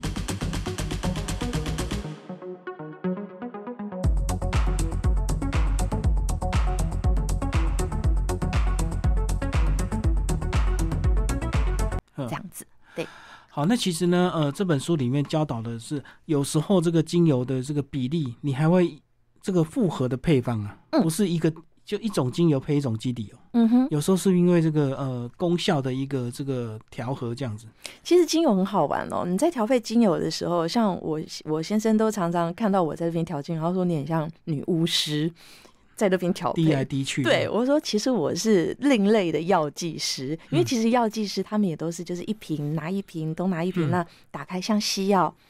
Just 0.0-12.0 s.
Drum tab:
HH |--x---x---x---x-|----------------|--x---x---x---x-|--x---x---x---x-|
SH |xxxxxxxxxxxxxxxx|----------------|xxxxxxxxxxxxxxxx|xxxxxxxxxxxxxxxx|
CP |----------------|----------------|----x-------x---|----x-------x---|
SD |oooooooooooooooo|----------------|----------------|----------------|
CG |---O----O----O--|----------------|O----O----O----O|----O----O----O-|
BD |----------------|----------------|o---o---o---o---|o---o---o---o---|

HH |--x---x---x---x-|--x---x---x---x-|
SH |xxxxxxxxxxxxxxxx|xxxxxxxxxxxxxxxx|
CP |----x-------x---|----x-------x---|
SD |----------------|----------------|
CG |---O----O----O--|--O----O----O---|
BD |o---o---o---o---|o---o---o---o---|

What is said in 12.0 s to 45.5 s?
嗯这样子。对好，那其实呢，呃，这本书里面教导的是，有时候这个精油的这个比例，你还会这个复合的配方啊，嗯不是一个就一种精油配一种基底油，嗯哼，有时候是因为这个呃功效的一个这个调和这样子。其实精油很好玩哦。你在调配精油的时候，像我我先生都常常看到我在这边调精油，然后说你很像女巫师在那边调滴来配。滴去，对，我说，其实我是另类的药剂师，因为其实药剂师他们也都是就是一瓶拿一瓶，东拿一瓶，嗯那打开像西药，